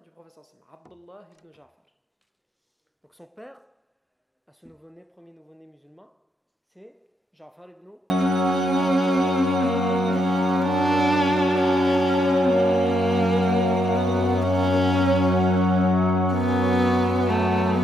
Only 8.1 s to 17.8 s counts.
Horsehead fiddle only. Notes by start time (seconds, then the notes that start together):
8.18 C#4
9.65 A#3
10.13 C#4
10.62 D4
11.56 C#4
12.51 A#3
13.95 B3
14.42 C#4
16.33 B3
17.30 A3
17.75 B3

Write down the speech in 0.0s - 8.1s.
du prophète sallam, Abdullah ibn Ja'far. Donc son père, à ce nouveau-né, premier nouveau-né musulman, c'est Ja'far ibn